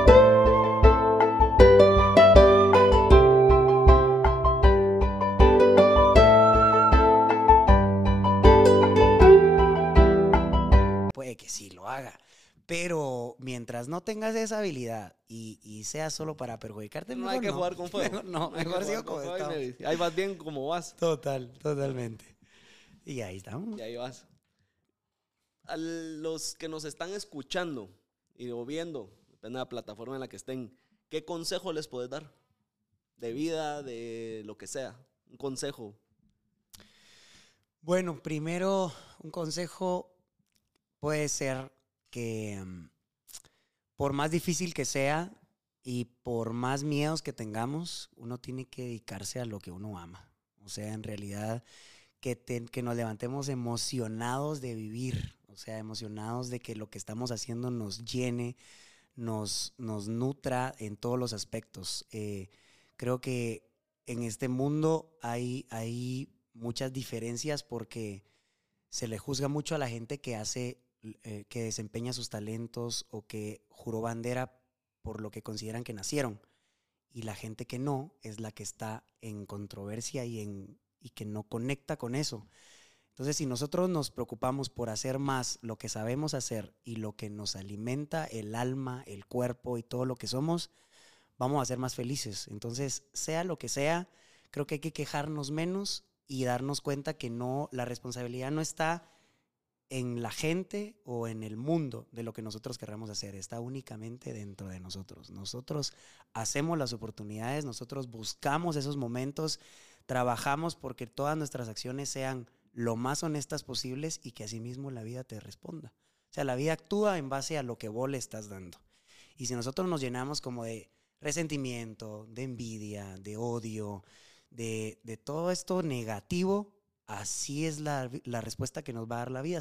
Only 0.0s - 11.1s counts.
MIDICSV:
0, 0, Header, 1, 6, 480
1, 0, Start_track
1, 0, Tempo, 760456
1, 45, Time_signature, 2, 2, 24, 8
1, 7010, End_track
2, 0, Start_track
2, 0, Title_t, "Quena"
2, 0, Program_c, 0, 77
2, 54, Note_on_c, 0, 84, 78
2, 744, Note_off_c, 0, 84, 0
2, 1017, Note_on_c, 0, 83, 74
2, 1123, Note_off_c, 0, 83, 0
2, 1136, Note_on_c, 0, 86, 84
2, 1354, Note_off_c, 0, 86, 0
2, 1377, Note_on_c, 0, 88, 85
2, 1484, Note_off_c, 0, 88, 0
2, 1493, Note_on_c, 0, 86, 87
2, 1713, Note_off_c, 0, 86, 0
2, 1728, Note_on_c, 0, 83, 82
2, 1846, Note_on_c, 0, 81, 71
2, 1856, Note_off_c, 0, 83, 0
2, 1959, Note_off_c, 0, 81, 0
2, 1963, Note_on_c, 0, 79, 72
2, 2659, Note_off_c, 0, 79, 0
2, 3415, Note_on_c, 0, 81, 70
2, 3522, Note_off_c, 0, 81, 0
2, 3534, Note_on_c, 0, 83, 65
2, 3642, Note_off_c, 0, 83, 0
2, 3652, Note_on_c, 0, 86, 85
2, 3872, Note_off_c, 0, 86, 0
2, 3894, Note_on_c, 0, 88, 85
2, 4585, Note_off_c, 0, 88, 0
2, 5334, Note_on_c, 0, 81, 80
2, 5456, Note_on_c, 0, 83, 77
2, 5466, Note_off_c, 0, 81, 0
2, 5647, Note_off_c, 0, 83, 0
2, 5651, Note_on_c, 0, 81, 72
2, 5798, Note_off_c, 0, 81, 0
2, 5812, Note_on_c, 0, 79, 72
2, 6504, Note_off_c, 0, 79, 0
2, 7010, End_track
3, 0, Start_track
3, 0, Title_t, "Charango"
3, 0, Program_c, 1, 24
3, 47, Note_on_c, 1, 72, 73
3, 49, Note_on_c, 1, 76, 70
3, 50, Note_on_c, 1, 69, 75
3, 51, Note_on_c, 1, 64, 76
3, 53, Note_on_c, 1, 81, 74
3, 279, Note_off_c, 1, 76, 0
3, 280, Note_off_c, 1, 64, 0
3, 285, Note_off_c, 1, 69, 0
3, 286, Note_off_c, 1, 72, 0
3, 286, Note_on_c, 1, 76, 58
3, 287, Note_off_c, 1, 81, 0
3, 288, Note_on_c, 1, 64, 53
3, 293, Note_on_c, 1, 69, 58
3, 295, Note_on_c, 1, 81, 67
3, 395, Note_off_c, 1, 81, 0
3, 400, Note_off_c, 1, 69, 0
3, 402, Note_on_c, 1, 81, 50
3, 404, Note_off_c, 1, 64, 0
3, 406, Note_off_c, 1, 76, 0
3, 408, Note_on_c, 1, 69, 39
3, 412, Note_on_c, 1, 64, 45
3, 521, Note_off_c, 1, 69, 0
3, 522, Note_off_c, 1, 64, 0
3, 522, Note_off_c, 1, 81, 0
3, 524, Note_on_c, 1, 72, 77
3, 527, Note_on_c, 1, 76, 86
3, 529, Note_on_c, 1, 64, 79
3, 529, Note_on_c, 1, 69, 81
3, 529, Note_on_c, 1, 81, 80
3, 755, Note_off_c, 1, 76, 0
3, 760, Note_off_c, 1, 64, 0
3, 761, Note_off_c, 1, 69, 0
3, 762, Note_on_c, 1, 76, 74
3, 763, Note_off_c, 1, 81, 0
3, 765, Note_off_c, 1, 72, 0
3, 767, Note_on_c, 1, 64, 61
3, 769, Note_on_c, 1, 69, 73
3, 770, Note_on_c, 1, 81, 68
3, 878, Note_off_c, 1, 81, 0
3, 883, Note_off_c, 1, 69, 0
3, 884, Note_off_c, 1, 76, 0
3, 885, Note_off_c, 1, 64, 0
3, 885, Note_on_c, 1, 81, 46
3, 890, Note_on_c, 1, 69, 51
3, 892, Note_on_c, 1, 64, 41
3, 1003, Note_off_c, 1, 64, 0
3, 1003, Note_on_c, 1, 67, 80
3, 1004, Note_on_c, 1, 79, 78
3, 1005, Note_on_c, 1, 71, 79
3, 1006, Note_off_c, 1, 69, 0
3, 1006, Note_off_c, 1, 81, 0
3, 1009, Note_on_c, 1, 74, 77
3, 1009, Note_on_c, 1, 83, 77
3, 1243, Note_off_c, 1, 79, 0
3, 1244, Note_off_c, 1, 67, 0
3, 1246, Note_off_c, 1, 71, 0
3, 1247, Note_off_c, 1, 74, 0
3, 1247, Note_off_c, 1, 83, 0
3, 1250, Note_on_c, 1, 79, 62
3, 1255, Note_on_c, 1, 71, 64
3, 1257, Note_on_c, 1, 83, 64
3, 1258, Note_on_c, 1, 74, 56
3, 1362, Note_off_c, 1, 83, 0
3, 1367, Note_off_c, 1, 74, 0
3, 1368, Note_off_c, 1, 79, 0
3, 1370, Note_off_c, 1, 71, 0
3, 1370, Note_on_c, 1, 83, 56
3, 1374, Note_on_c, 1, 74, 53
3, 1378, Note_on_c, 1, 71, 42
3, 1478, Note_off_c, 1, 71, 0
3, 1482, Note_off_c, 1, 74, 0
3, 1484, Note_off_c, 1, 83, 0
3, 1484, Note_on_c, 1, 67, 79
3, 1485, Note_on_c, 1, 71, 73
3, 1486, Note_on_c, 1, 79, 73
3, 1489, Note_on_c, 1, 74, 88
3, 1492, Note_on_c, 1, 83, 81
3, 1718, Note_off_c, 1, 79, 0
3, 1722, Note_off_c, 1, 71, 0
3, 1723, Note_off_c, 1, 74, 0
3, 1725, Note_off_c, 1, 67, 0
3, 1726, Note_on_c, 1, 79, 61
3, 1729, Note_off_c, 1, 83, 0
3, 1729, Note_on_c, 1, 71, 68
3, 1731, Note_on_c, 1, 74, 61
3, 1736, Note_on_c, 1, 83, 68
3, 1834, Note_off_c, 1, 83, 0
3, 1840, Note_off_c, 1, 74, 0
3, 1842, Note_on_c, 1, 83, 55
3, 1846, Note_off_c, 1, 71, 0
3, 1846, Note_off_c, 1, 79, 0
3, 1848, Note_on_c, 1, 74, 44
3, 1854, Note_on_c, 1, 71, 44
3, 1962, Note_off_c, 1, 71, 0
3, 1962, Note_off_c, 1, 74, 0
3, 1962, Note_on_c, 1, 79, 68
3, 1963, Note_on_c, 1, 72, 74
3, 1964, Note_off_c, 1, 83, 0
3, 1965, Note_on_c, 1, 64, 70
3, 1965, Note_on_c, 1, 76, 78
3, 1968, Note_on_c, 1, 84, 89
3, 2197, Note_off_c, 1, 79, 0
3, 2200, Note_off_c, 1, 64, 0
3, 2203, Note_off_c, 1, 76, 0
3, 2204, Note_off_c, 1, 72, 0
3, 2205, Note_on_c, 1, 79, 62
3, 2206, Note_off_c, 1, 84, 0
3, 2207, Note_on_c, 1, 64, 66
3, 2210, Note_on_c, 1, 76, 63
3, 2213, Note_on_c, 1, 84, 67
3, 2317, Note_off_c, 1, 84, 0
3, 2322, Note_off_c, 1, 76, 0
3, 2324, Note_on_c, 1, 84, 49
3, 2325, Note_off_c, 1, 79, 0
3, 2327, Note_off_c, 1, 64, 0
3, 2330, Note_on_c, 1, 76, 45
3, 2333, Note_on_c, 1, 64, 38
3, 2443, Note_off_c, 1, 64, 0
3, 2443, Note_off_c, 1, 76, 0
3, 2445, Note_off_c, 1, 84, 0
3, 2447, Note_on_c, 1, 72, 76
3, 2450, Note_on_c, 1, 79, 76
3, 2451, Note_on_c, 1, 64, 71
3, 2451, Note_on_c, 1, 76, 83
3, 2454, Note_on_c, 1, 84, 81
3, 2674, Note_off_c, 1, 79, 0
3, 2677, Note_off_c, 1, 64, 0
3, 2680, Note_off_c, 1, 76, 0
3, 2682, Note_on_c, 1, 79, 63
3, 2683, Note_off_c, 1, 84, 0
3, 2684, Note_on_c, 1, 64, 68
3, 2686, Note_off_c, 1, 72, 0
3, 2687, Note_on_c, 1, 76, 64
3, 2691, Note_on_c, 1, 84, 73
3, 2798, Note_off_c, 1, 84, 0
3, 2804, Note_off_c, 1, 79, 0
3, 2805, Note_off_c, 1, 64, 0
3, 2805, Note_off_c, 1, 76, 0
3, 2806, Note_on_c, 1, 84, 51
3, 2813, Note_on_c, 1, 76, 47
3, 2817, Note_on_c, 1, 64, 44
3, 2920, Note_on_c, 1, 67, 81
3, 2923, Note_off_c, 1, 64, 0
3, 2924, Note_on_c, 1, 79, 82
3, 2925, Note_off_c, 1, 76, 0
3, 2925, Note_on_c, 1, 71, 83
3, 2926, Note_off_c, 1, 84, 0
3, 2928, Note_on_c, 1, 74, 83
3, 2929, Note_on_c, 1, 83, 85
3, 3154, Note_off_c, 1, 79, 0
3, 3156, Note_off_c, 1, 71, 0
3, 3159, Note_off_c, 1, 74, 0
3, 3161, Note_off_c, 1, 83, 0
3, 3161, Note_on_c, 1, 79, 55
3, 3163, Note_off_c, 1, 67, 0
3, 3164, Note_on_c, 1, 71, 68
3, 3166, Note_on_c, 1, 74, 72
3, 3169, Note_on_c, 1, 83, 71
3, 3280, Note_off_c, 1, 83, 0
3, 3284, Note_off_c, 1, 74, 0
3, 3284, Note_off_c, 1, 79, 0
3, 3285, Note_off_c, 1, 71, 0
3, 3288, Note_on_c, 1, 83, 48
3, 3292, Note_on_c, 1, 74, 51
3, 3297, Note_on_c, 1, 71, 42
3, 3401, Note_off_c, 1, 71, 0
3, 3401, Note_off_c, 1, 83, 0
3, 3402, Note_off_c, 1, 74, 0
3, 3406, Note_on_c, 1, 67, 75
3, 3407, Note_on_c, 1, 79, 76
3, 3408, Note_on_c, 1, 71, 77
3, 3408, Note_on_c, 1, 83, 78
3, 3410, Note_on_c, 1, 74, 83
3, 3635, Note_off_c, 1, 79, 0
3, 3638, Note_off_c, 1, 71, 0
3, 3640, Note_off_c, 1, 74, 0
3, 3642, Note_on_c, 1, 79, 60
3, 3643, Note_off_c, 1, 83, 0
3, 3646, Note_off_c, 1, 67, 0
3, 3646, Note_on_c, 1, 71, 64
3, 3647, Note_on_c, 1, 74, 67
3, 3650, Note_on_c, 1, 83, 55
3, 3756, Note_off_c, 1, 83, 0
3, 3760, Note_off_c, 1, 74, 0
3, 3763, Note_on_c, 1, 83, 54
3, 3764, Note_off_c, 1, 79, 0
3, 3766, Note_off_c, 1, 71, 0
3, 3768, Note_on_c, 1, 74, 44
3, 3772, Note_on_c, 1, 71, 40
3, 3885, Note_off_c, 1, 83, 0
3, 3885, Note_on_c, 1, 76, 70
3, 3886, Note_off_c, 1, 71, 0
3, 3886, Note_on_c, 1, 72, 71
3, 3887, Note_off_c, 1, 74, 0
3, 3889, Note_on_c, 1, 64, 78
3, 3889, Note_on_c, 1, 69, 84
3, 3890, Note_on_c, 1, 81, 77
3, 4115, Note_off_c, 1, 76, 0
3, 4120, Note_off_c, 1, 64, 0
3, 4122, Note_off_c, 1, 69, 0
3, 4122, Note_on_c, 1, 76, 56
3, 4124, Note_off_c, 1, 81, 0
3, 4126, Note_off_c, 1, 72, 0
3, 4128, Note_on_c, 1, 64, 64
3, 4130, Note_on_c, 1, 69, 64
3, 4131, Note_on_c, 1, 81, 60
3, 4237, Note_off_c, 1, 81, 0
3, 4242, Note_off_c, 1, 69, 0
3, 4244, Note_off_c, 1, 76, 0
3, 4245, Note_on_c, 1, 81, 51
3, 4247, Note_off_c, 1, 64, 0
3, 4250, Note_on_c, 1, 69, 49
3, 4254, Note_on_c, 1, 64, 41
3, 4361, Note_off_c, 1, 64, 0
3, 4364, Note_off_c, 1, 69, 0
3, 4364, Note_off_c, 1, 81, 0
3, 4366, Note_on_c, 1, 72, 77
3, 4368, Note_on_c, 1, 64, 89
3, 4369, Note_on_c, 1, 76, 73
3, 4371, Note_on_c, 1, 81, 81
3, 4372, Note_on_c, 1, 69, 82
3, 4594, Note_off_c, 1, 76, 0
3, 4598, Note_off_c, 1, 64, 0
3, 4600, Note_off_c, 1, 69, 0
3, 4601, Note_on_c, 1, 76, 66
3, 4605, Note_off_c, 1, 81, 0
3, 4606, Note_off_c, 1, 72, 0
3, 4606, Note_on_c, 1, 64, 72
3, 4608, Note_on_c, 1, 69, 71
3, 4613, Note_on_c, 1, 81, 75
3, 4715, Note_off_c, 1, 81, 0
3, 4720, Note_off_c, 1, 69, 0
3, 4723, Note_on_c, 1, 81, 62
3, 4724, Note_off_c, 1, 64, 0
3, 4724, Note_off_c, 1, 76, 0
3, 4727, Note_on_c, 1, 69, 51
3, 4731, Note_on_c, 1, 64, 51
3, 4842, Note_on_c, 1, 67, 83
3, 4843, Note_off_c, 1, 64, 0
3, 4845, Note_off_c, 1, 69, 0
3, 4845, Note_off_c, 1, 81, 0
3, 4846, Note_on_c, 1, 71, 80
3, 4846, Note_on_c, 1, 79, 75
3, 4848, Note_on_c, 1, 74, 88
3, 4851, Note_on_c, 1, 83, 87
3, 5076, Note_off_c, 1, 79, 0
3, 5079, Note_off_c, 1, 71, 0
3, 5081, Note_off_c, 1, 74, 0
3, 5083, Note_on_c, 1, 79, 67
3, 5084, Note_off_c, 1, 67, 0
3, 5085, Note_off_c, 1, 83, 0
3, 5087, Note_on_c, 1, 71, 66
3, 5089, Note_on_c, 1, 74, 68
3, 5092, Note_on_c, 1, 83, 67
3, 5195, Note_off_c, 1, 83, 0
3, 5200, Note_off_c, 1, 74, 0
3, 5203, Note_on_c, 1, 83, 53
3, 5205, Note_off_c, 1, 79, 0
3, 5207, Note_off_c, 1, 71, 0
3, 5208, Note_on_c, 1, 74, 47
3, 5213, Note_on_c, 1, 71, 39
3, 5320, Note_off_c, 1, 71, 0
3, 5321, Note_off_c, 1, 74, 0
3, 5322, Note_off_c, 1, 83, 0
3, 5323, Note_on_c, 1, 67, 86
3, 5325, Note_on_c, 1, 79, 73
3, 5328, Note_on_c, 1, 71, 81
3, 5329, Note_on_c, 1, 74, 73
3, 5330, Note_on_c, 1, 83, 86
3, 5553, Note_off_c, 1, 79, 0
3, 5559, Note_off_c, 1, 71, 0
3, 5559, Note_off_c, 1, 74, 0
3, 5560, Note_on_c, 1, 79, 59
3, 5563, Note_off_c, 1, 83, 0
3, 5565, Note_off_c, 1, 67, 0
3, 5566, Note_on_c, 1, 74, 62
3, 5567, Note_on_c, 1, 71, 58
3, 5570, Note_on_c, 1, 83, 66
3, 5678, Note_off_c, 1, 83, 0
3, 5681, Note_off_c, 1, 74, 0
3, 5683, Note_off_c, 1, 79, 0
3, 5685, Note_on_c, 1, 83, 52
3, 5687, Note_off_c, 1, 71, 0
3, 5688, Note_on_c, 1, 74, 47
3, 5693, Note_on_c, 1, 71, 41
3, 5801, Note_off_c, 1, 83, 0
3, 5803, Note_off_c, 1, 71, 0
3, 5803, Note_off_c, 1, 74, 0
3, 5803, Note_on_c, 1, 67, 71
3, 5803, Note_on_c, 1, 79, 74
3, 5805, Note_on_c, 1, 76, 69
3, 5806, Note_on_c, 1, 64, 82
3, 5808, Note_on_c, 1, 83, 85
3, 6037, Note_off_c, 1, 79, 0
3, 6039, Note_off_c, 1, 64, 0
3, 6041, Note_off_c, 1, 76, 0
3, 6044, Note_off_c, 1, 67, 0
3, 6044, Note_on_c, 1, 79, 53
3, 6047, Note_off_c, 1, 83, 0
3, 6047, Note_on_c, 1, 64, 57
3, 6048, Note_on_c, 1, 76, 61
3, 6054, Note_on_c, 1, 83, 64
3, 6150, Note_off_c, 1, 83, 0
3, 6155, Note_off_c, 1, 76, 0
3, 6157, Note_on_c, 1, 83, 50
3, 6162, Note_off_c, 1, 64, 0
3, 6162, Note_on_c, 1, 76, 38
3, 6165, Note_off_c, 1, 79, 0
3, 6170, Note_on_c, 1, 64, 39
3, 6277, Note_off_c, 1, 76, 0
3, 6278, Note_off_c, 1, 64, 0
3, 6282, Note_off_c, 1, 83, 0
3, 6282, Note_on_c, 1, 79, 86
3, 6283, Note_on_c, 1, 67, 86
3, 6285, Note_on_c, 1, 64, 79
3, 6285, Note_on_c, 1, 76, 76
3, 6288, Note_on_c, 1, 83, 88
3, 6519, Note_off_c, 1, 79, 0
3, 6521, Note_off_c, 1, 64, 0
3, 6525, Note_off_c, 1, 67, 0
3, 6525, Note_off_c, 1, 76, 0
3, 6526, Note_on_c, 1, 79, 64
3, 6527, Note_off_c, 1, 83, 0
3, 6529, Note_on_c, 1, 64, 71
3, 6532, Note_on_c, 1, 76, 69
3, 6535, Note_on_c, 1, 83, 76
3, 6639, Note_off_c, 1, 83, 0
3, 6643, Note_off_c, 1, 76, 0
3, 6646, Note_off_c, 1, 79, 0
3, 6647, Note_off_c, 1, 64, 0
3, 6647, Note_on_c, 1, 83, 56
3, 6650, Note_on_c, 1, 76, 50
3, 6655, Note_on_c, 1, 64, 47
3, 6764, Note_off_c, 1, 83, 0
3, 6764, Note_on_c, 1, 67, 79
3, 6766, Note_off_c, 1, 64, 0
3, 6766, Note_off_c, 1, 76, 0
3, 6766, Note_on_c, 1, 79, 88
3, 6768, Note_on_c, 1, 74, 82
3, 6769, Note_on_c, 1, 71, 84
3, 6771, Note_on_c, 1, 83, 90
3, 6996, Note_off_c, 1, 79, 0
3, 6999, Note_off_c, 1, 71, 0
3, 7000, Note_off_c, 1, 74, 0
3, 7003, Note_off_c, 1, 83, 0
3, 7005, Note_off_c, 1, 67, 0
3, 7010, End_track
4, 0, Start_track
4, 0, Title_t, "Nylon-string guitar"
4, 0, Program_c, 2, 24
4, 48, Note_on_c, 2, 72, 89
4, 742, Note_off_c, 2, 72, 0
4, 1009, Note_on_c, 2, 71, 104
4, 1131, Note_off_c, 2, 71, 0
4, 1133, Note_on_c, 2, 74, 80
4, 1365, Note_off_c, 2, 74, 0
4, 1368, Note_on_c, 2, 76, 108
4, 1478, Note_off_c, 2, 76, 0
4, 1489, Note_on_c, 2, 74, 91
4, 1711, Note_off_c, 2, 74, 0
4, 1732, Note_on_c, 2, 71, 91
4, 1842, Note_off_c, 2, 71, 0
4, 1842, Note_on_c, 2, 69, 74
4, 1959, Note_on_c, 2, 67, 91
4, 1968, Note_off_c, 2, 69, 0
4, 2657, Note_off_c, 2, 67, 0
4, 3408, Note_on_c, 2, 69, 61
4, 3519, Note_off_c, 2, 69, 0
4, 3533, Note_on_c, 2, 71, 76
4, 3641, Note_off_c, 2, 71, 0
4, 3647, Note_on_c, 2, 74, 92
4, 3870, Note_off_c, 2, 74, 0
4, 3886, Note_on_c, 2, 76, 112
4, 4581, Note_off_c, 2, 76, 0
4, 5333, Note_on_c, 2, 69, 73
4, 5462, Note_off_c, 2, 69, 0
4, 5462, Note_on_c, 2, 71, 102
4, 5653, Note_off_c, 2, 71, 0
4, 5655, Note_on_c, 2, 69, 81
4, 5816, Note_off_c, 2, 69, 0
4, 5817, Note_on_c, 2, 67, 89
4, 6506, Note_off_c, 2, 67, 0
4, 7010, End_track
5, 0, Start_track
5, 0, Title_t, "Nylon-string guitar"
5, 0, Program_c, 3, 24
5, 46, Note_on_c, 3, 45, 60
5, 530, Note_on_c, 3, 60, 54
5, 533, Note_on_c, 3, 64, 41
5, 536, Note_on_c, 3, 69, 54
5, 981, Note_off_c, 3, 45, 0
5, 994, Note_off_c, 3, 60, 0
5, 995, Note_off_c, 3, 64, 0
5, 996, Note_off_c, 3, 69, 0
5, 1008, Note_on_c, 3, 43, 55
5, 1485, Note_on_c, 3, 59, 46
5, 1487, Note_on_c, 3, 62, 46
5, 1490, Note_on_c, 3, 67, 53
5, 1941, Note_off_c, 3, 43, 0
5, 1951, Note_off_c, 3, 59, 0
5, 1952, Note_off_c, 3, 62, 0
5, 1953, Note_off_c, 3, 67, 0
5, 1968, Note_on_c, 3, 48, 59
5, 2448, Note_on_c, 3, 60, 43
5, 2450, Note_on_c, 3, 64, 44
5, 2455, Note_on_c, 3, 67, 53
5, 2902, Note_off_c, 3, 48, 0
5, 2912, Note_off_c, 3, 60, 0
5, 2914, Note_off_c, 3, 64, 0
5, 2915, Note_off_c, 3, 67, 0
5, 2928, Note_on_c, 3, 43, 56
5, 3403, Note_on_c, 3, 59, 48
5, 3406, Note_on_c, 3, 62, 43
5, 3410, Note_on_c, 3, 67, 50
5, 3862, Note_off_c, 3, 43, 0
5, 3870, Note_off_c, 3, 59, 0
5, 3872, Note_off_c, 3, 62, 0
5, 3873, Note_off_c, 3, 67, 0
5, 3890, Note_on_c, 3, 45, 56
5, 4366, Note_on_c, 3, 60, 51
5, 4370, Note_on_c, 3, 64, 46
5, 4373, Note_on_c, 3, 69, 55
5, 4823, Note_off_c, 3, 45, 0
5, 4832, Note_off_c, 3, 60, 0
5, 4834, Note_off_c, 3, 64, 0
5, 4835, Note_off_c, 3, 69, 0
5, 4848, Note_on_c, 3, 43, 62
5, 5325, Note_on_c, 3, 59, 55
5, 5328, Note_on_c, 3, 62, 46
5, 5331, Note_on_c, 3, 67, 59
5, 5782, Note_off_c, 3, 43, 0
5, 5791, Note_off_c, 3, 59, 0
5, 5793, Note_off_c, 3, 62, 0
5, 5794, Note_off_c, 3, 67, 0
5, 5802, Note_on_c, 3, 40, 60
5, 6291, Note_on_c, 3, 55, 52
5, 6293, Note_on_c, 3, 59, 44
5, 6298, Note_on_c, 3, 64, 52
5, 6739, Note_off_c, 3, 40, 0
5, 6754, Note_off_c, 3, 55, 0
5, 6756, Note_off_c, 3, 59, 0
5, 6757, Note_off_c, 3, 64, 0
5, 6771, Note_on_c, 3, 43, 60
5, 7010, Note_off_c, 3, 43, 0
5, 7010, End_track
6, 0, Start_track
6, 0, Title_t, "Bombo"
6, 40, Note_on_c, 9, 43, 73
6, 103, Note_off_c, 9, 43, 0
6, 282, Note_on_c, 9, 43, 44
6, 345, Note_off_c, 9, 43, 0
6, 522, Note_on_c, 9, 43, 77
6, 585, Note_off_c, 9, 43, 0
6, 761, Note_on_c, 9, 37, 57
6, 824, Note_off_c, 9, 37, 0
6, 881, Note_on_c, 9, 43, 53
6, 944, Note_off_c, 9, 43, 0
6, 999, Note_on_c, 9, 43, 74
6, 1062, Note_off_c, 9, 43, 0
6, 1238, Note_on_c, 9, 43, 54
6, 1301, Note_off_c, 9, 43, 0
6, 1481, Note_on_c, 9, 43, 77
6, 1544, Note_off_c, 9, 43, 0
6, 1725, Note_on_c, 9, 37, 60
6, 1788, Note_off_c, 9, 37, 0
6, 1840, Note_on_c, 9, 43, 58
6, 1904, Note_off_c, 9, 43, 0
6, 1961, Note_on_c, 9, 43, 85
6, 2024, Note_off_c, 9, 43, 0
6, 2203, Note_on_c, 9, 43, 60
6, 2266, Note_off_c, 9, 43, 0
6, 2439, Note_on_c, 9, 43, 86
6, 2503, Note_off_c, 9, 43, 0
6, 2680, Note_on_c, 9, 37, 50
6, 2680, Note_on_c, 9, 43, 51
6, 2743, Note_off_c, 9, 37, 0
6, 2743, Note_off_c, 9, 43, 0
6, 2800, Note_on_c, 9, 43, 51
6, 2863, Note_off_c, 9, 43, 0
6, 2923, Note_on_c, 9, 43, 70
6, 2986, Note_off_c, 9, 43, 0
6, 3162, Note_on_c, 9, 43, 52
6, 3225, Note_off_c, 9, 43, 0
6, 3404, Note_on_c, 9, 43, 71
6, 3468, Note_off_c, 9, 43, 0
6, 3644, Note_on_c, 9, 37, 50
6, 3707, Note_off_c, 9, 37, 0
6, 3761, Note_on_c, 9, 43, 48
6, 3824, Note_off_c, 9, 43, 0
6, 3882, Note_on_c, 9, 43, 59
6, 3945, Note_off_c, 9, 43, 0
6, 4128, Note_on_c, 9, 43, 41
6, 4191, Note_off_c, 9, 43, 0
6, 4368, Note_on_c, 9, 43, 66
6, 4431, Note_off_c, 9, 43, 0
6, 4611, Note_on_c, 9, 37, 53
6, 4674, Note_off_c, 9, 37, 0
6, 4729, Note_on_c, 9, 43, 52
6, 4792, Note_off_c, 9, 43, 0
6, 4849, Note_on_c, 9, 43, 72
6, 4913, Note_off_c, 9, 43, 0
6, 5093, Note_on_c, 9, 43, 49
6, 5156, Note_off_c, 9, 43, 0
6, 5331, Note_on_c, 9, 43, 75
6, 5394, Note_off_c, 9, 43, 0
6, 5575, Note_on_c, 9, 37, 50
6, 5638, Note_off_c, 9, 37, 0
6, 5692, Note_on_c, 9, 43, 46
6, 5755, Note_off_c, 9, 43, 0
6, 5807, Note_on_c, 9, 43, 66
6, 5871, Note_off_c, 9, 43, 0
6, 6047, Note_on_c, 9, 43, 45
6, 6110, Note_off_c, 9, 43, 0
6, 6290, Note_on_c, 9, 43, 76
6, 6353, Note_off_c, 9, 43, 0
6, 6523, Note_on_c, 9, 37, 56
6, 6523, Note_on_c, 9, 43, 48
6, 6586, Note_off_c, 9, 37, 0
6, 6586, Note_off_c, 9, 43, 0
6, 6646, Note_on_c, 9, 43, 54
6, 6709, Note_off_c, 9, 43, 0
6, 6764, Note_on_c, 9, 43, 86
6, 6827, Note_off_c, 9, 43, 0
6, 7010, End_track
0, 0, End_of_file